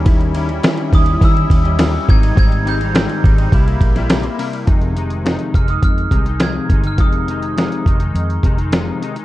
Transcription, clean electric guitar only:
\new Staff \with { instrumentName = "Clean electric guitar" } { \clef bass \time 4/4 \key f \minor \tempo 4 = 104 <ees g des' fes'>8 <ees g des' fes'>16 <g des' fes'>16 <ees g des' fes'>8 <ees g des' fes'>16 <g des' fes'>16 <ees g des' fes'>16 <g des' fes'>8 <g des' fes'>16 <ees g des' fes'>16 <g des' fes'>16 <ees g c' ees'>8 | <aes, ees g c' ees'>8 <ees g c' ees'>16 <g c' ees'>16 <aes, ees g c' ees'>8 <ees g c' ees'>16 <g c' ees'>16 <c g bes e'>16 <g bes e'>8 <g bes e'>16 <c g bes e'>16 <g bes e'>16 <c g bes e'>8 | <f, c ees aes ees'>8 <c ees aes ees'>8 <f, c ees aes ees'>8 <c ees aes ees'>16 <ees aes ees'>8. <c ees aes ees'>16 <ees aes ees'>16 <f, c ees aes ees'>8 <c ees aes ees'>16 <ees aes ees'>16 | <f, c ees aes ees'>8 <c ees aes ees'>8 <f, c ees aes ees'>8 <c ees aes ees'>16 <ees aes ees'>8. <c ees aes ees'>16 <ees aes ees'>16 <f, c ees aes ees'>8 <c ees aes ees'>16 <ees aes ees'>16 | }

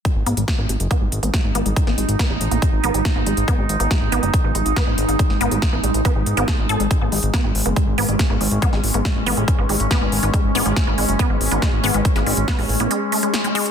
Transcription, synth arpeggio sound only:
\new Staff \with { instrumentName = "Synth arpeggio sound" } { \clef bass \time 4/4 \key gis \phrygian \tempo 4 = 140 gis16 r16 b16 gis16 r16 b16 gis16 r16 b16 gis16 r16 b16 gis16 r16 b16 gis16 | r16 b16 gis16 r16 b16 gis16 r16 b16 gis16 r16 b16 gis16 r16 b16 gis16 r16 | b16 gis16 r16 b16 gis16 r16 b16 gis16 r16 b16 gis16 r16 b16 gis16 r16 b16 | gis16 r16 b16 gis16 r16 b16 gis16 r16 b16 gis16 r16 b16 a'16 r16 a'16 gis16 |
r16 b16 gis16 r16 b16 gis16 r16 b16 gis16 r16 b16 gis16 r16 b16 gis16 r16 | b16 gis16 r16 b16 gis16 r16 b16 gis16 r16 b16 gis16 r16 b16 gis16 r16 b16 | gis16 r16 b16 gis16 r16 b16 gis16 r16 b16 gis16 r16 b16 gis16 r16 b16 gis16 | r16 b16 gis16 r16 b16 gis16 r16 b16 gis16 r16 a16 gis16 r16 gis16 gis16 r16 | }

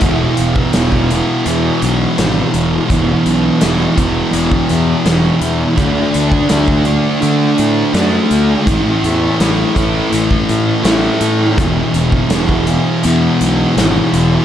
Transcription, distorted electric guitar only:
\new Staff \with { instrumentName = "Distorted electric guitar" } { \clef bass \time 4/4 \key e \mixolydian \tempo 4 = 83 <e, b, e>4 <e, b, e>8 <b, e>8 <e, b, e>4 <e, b, e>4 | <e, b, e>4 <e, b, e>8 <b, e>8 <e, b, e>4 <e, b, e>4 | <d a d'>4 <d a d'>8 <a d'>8 <d a d'>4 <d a d'>4 | <a, e a>4 <a, e a>8 <e a>8 <a, e a>4 <a, e a>4 |
<e, b, e>4 <e, b, e>8 <b, e>8 <e, b, e>4 <e, b, e>4 | }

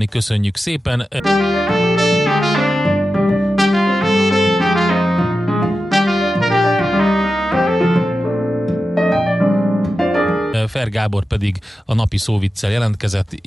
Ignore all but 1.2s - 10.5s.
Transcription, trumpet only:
\new Staff \with { instrumentName = "Trumpet" } { \time 4/4 \key bes \major \tempo 4 = 206 g'8 f'4 a'4 a'4 g'8 | f'8 d'4. r2 | g'8 f'4 a'4 a'4 g'8 | f'8 ees'4. r2 |
g'8 f'8~ \tuplet 3/2 { f'8. r16 bes'8 } g'4 \tuplet 3/2 { f'4 ees'8~ } | ees'4. g'8 a'4. r8 | r1 | r1 | }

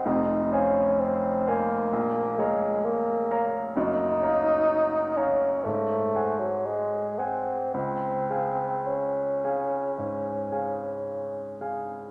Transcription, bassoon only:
\new Staff \with { instrumentName = "Bassoon" } { \time 4/4 \key des \major \tempo 4 = 61 ees'8 des'8 c'8 bes4 aes8 bes8. r16 | ees'4. des'8 a8. ges16 aes8 c'8 | c'4 des'2~ des'8 r8 | }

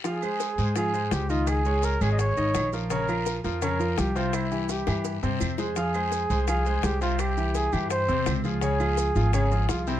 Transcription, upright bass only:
\new Staff \with { instrumentName = "Upright bass" } { \clef bass \time 4/4 \key f \minor \tempo 4 = 168 r4. aes,4. des,4~ | des,4. aes,,4 aes,,8 bes,,4~ | bes,,4. f,4. c,4~ | c,4. g,4 g,8 f,4~ |
f,4. c,4. c,4~ | c,4. g,4 e,8 des,4~ | des,4. aes,,4. c,4 | }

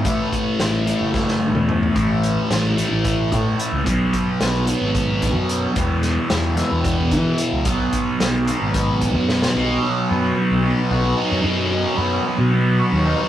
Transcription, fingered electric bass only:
\new Staff \with { instrumentName = "Fingered electric bass" } { \clef bass \time 7/8 \key b \mixolydian \tempo 4 = 111 a,,8 r8 a,,8. fis,,4 e,8. | a,,4 a,,8. a,,8. a,8 r16 cis,16 | b,,8 r8 b,,8. gis,,4 fis,8. | e,4 e,8. e,8. e8 r16 cis,16 |
b,,8 r8 b,,8. gis,,4 fis,8. | b,,8 r8 fis,8 r16 b,,8 r16 b,,8 r16 fis,16 | fis,4 fis,8 r16 b,4 dis,8 r16 | }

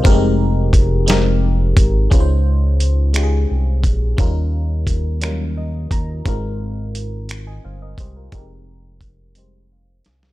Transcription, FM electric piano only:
\new Staff \with { instrumentName = "FM electric piano" } { \time 6/8 \key f \minor \tempo 4. = 58 << { f'16 r2 r8. | r2. | r2 ees''8 bes''8 | r4. r16 <ees'' aes''>16 <c'' f''>16 <bes' ees''>16 <g' c''>16 <f' bes'>16~ |
<f' bes'>16 r4. r16 f''8 aes''8 | } \\ { <g aes c' ees' g' bes'>4. <aes c' ees' g' bes'>4. | <aes des' ees' f' b' c''>4. <aes des' ees' f' g' aes'>4. | <g des' ees' f' bes'>4. <ges g des' ees' f' bes'>4. | <aes c' ees' f' bes'>4. r4. |
<aes c' ees' g' bes'>4. <g aes c' ees' g' c''>4. | } >> }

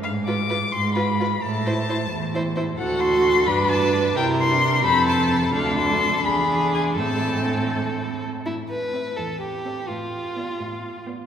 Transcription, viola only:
\new Staff \with { instrumentName = "Viola" } { \time 6/8 \key a \minor \tempo 4. = 86 r8 eis'8 eis'8 r8 eis'8 eis'8 | r8 e'8 e'8 r8 e'8 e'8 | fis'4. d'4. | e'8. d'8. c'4. |
d'4. d'4. | c'2~ c'8 r8 | r4 c'8 r4 c'8 | r4 b8 r4 b8 | }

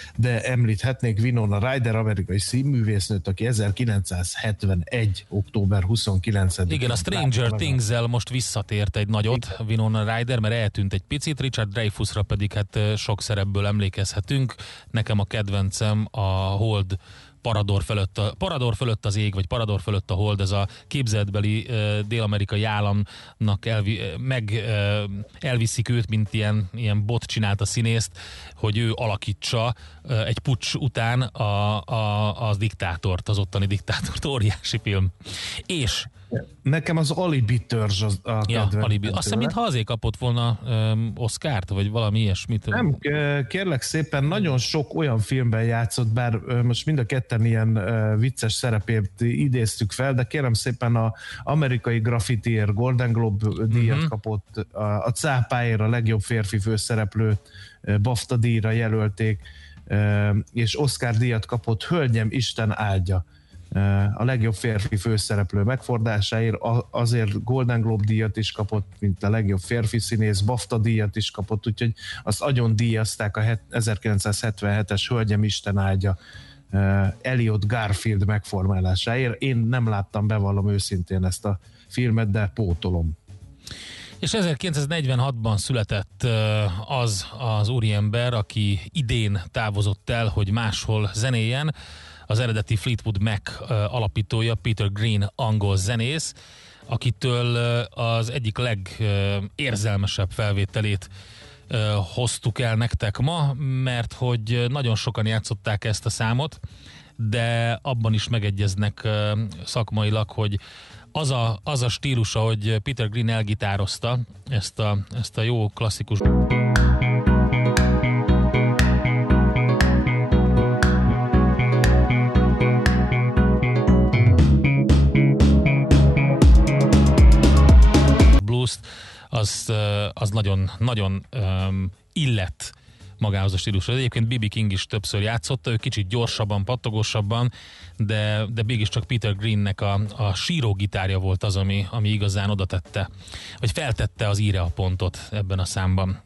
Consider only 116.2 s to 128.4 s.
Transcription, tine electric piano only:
\new Staff \with { instrumentName = "Tine electric piano" } { \time 4/4 \key cis \minor \tempo 4 = 118 << { r1 | r1 | r1 | r2. b''8 e''8 |
r1 | r2 r8 ais''8 gis''8 fis''8 | } \\ { <gis dis' fis' b'>16 r16 <gis dis' fis' b'>8. r8. <gis dis' fis' b'>16 r8 <gis dis' fis' b'>8 r8. | <gis dis' fis' b'>16 r16 <gis dis' fis' b'>8. r8. <gis dis' fis' b'>16 r8 <gis dis' fis' cis''>8 r8. | <gis dis' fis' b'>16 r16 <gis dis' fis' b'>8. r8. <gis dis' fis' cis''>16 r8 <gis dis' fis' cis''>8 r8. | <gis dis' fis' b'>16 r16 <gis dis' fis' b'>8. r8. <gis dis' fis' b'>16 r8 <gis dis' fis' cis''>8 r8. |
<e' cis''>16 <gis dis' e' b'>16 r16 <gis dis' e' cis''>16 r8 <gis dis' e' cis''>4 r4. | <e' b'>16 <gis dis' e' cis''>16 r16 <gis dis' e' cis''>16 r8 <gis dis' e' cis''>4 r4. | } >> }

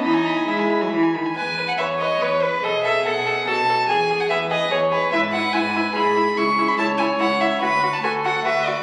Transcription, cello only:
\new Staff \with { instrumentName = "Cello" } { \clef bass \time 3/4 \key e \major \tempo 4 = 144 dis'4 e'4 r4 | e,4 e,4 e,4 | b,4 b,4 b,4 | e,4 e,4 e,4 |
gis,4 gis,4 gis,4 | \key cis \phrygian cis,4 cis,4 cis,4 | d,4 d,4 d,4 | }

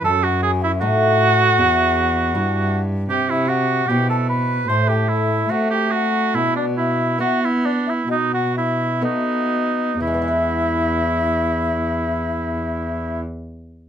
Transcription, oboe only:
\new Staff \with { instrumentName = "Oboe" } { \time 4/4 \key b \phrygian \tempo 4 = 71 a'16 fis'16 gis'16 e'16 fis'2~ fis'8. r16 | g'16 e'16 fis'8 g'16 a'16 b'8 c''16 g'16 e'8 fis'16 g'16 fis'8 | e'16 d'16 e'8 fis'16 e'16 d'16 e'16 dis'16 fis'16 e'8 dis'4 | e'1 | }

